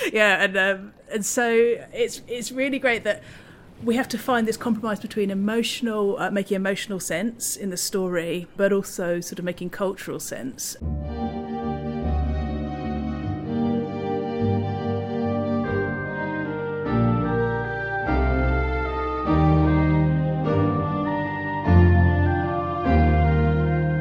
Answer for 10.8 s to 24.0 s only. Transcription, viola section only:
\new Staff \with { instrumentName = "Viola section" } { \time 3/4 \key g \minor \tempo 4 = 150 r8 bes4 bes4 bes8 | c'8 c'4 c'4 c'8 | r8 bes4 bes4 bes8~ | bes8 bes4 bes4 bes8 |
<g g'>8 r2 r8 | <g d'>8 r2 r8 | <g ees'>8 r2 r8 | <g ees'>8 r2 r8 |
<g d'>8 r2 r8 | <a d'>8 r2 r8 | <g c'>8 r2 r8 | }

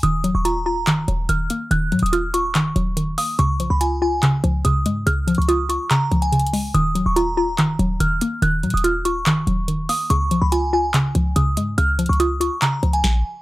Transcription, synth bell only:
\new Staff \with { instrumentName = "Synth bell" } { \time 4/4 \key ees \minor \tempo 4 = 143 ees'''8. des'''16 bes''8 bes''4. f'''4 | ges'''8. ees'''16 f'''8 des'''2 ees'''8 | des'''8. ces'''16 aes''8 aes''4. ees'''4 | f'''8. des'''16 ees'''8 des'''8 bes''8. aes''4~ aes''16 |
ees'''8. des'''16 bes''8 bes''4. f'''4 | ges'''8. ees'''16 f'''8 des'''2 ees'''8 | des'''8. ces'''16 aes''8 aes''4. ees'''4 | f'''8. des'''16 ees'''8 des'''8 bes''8. aes''4~ aes''16 | }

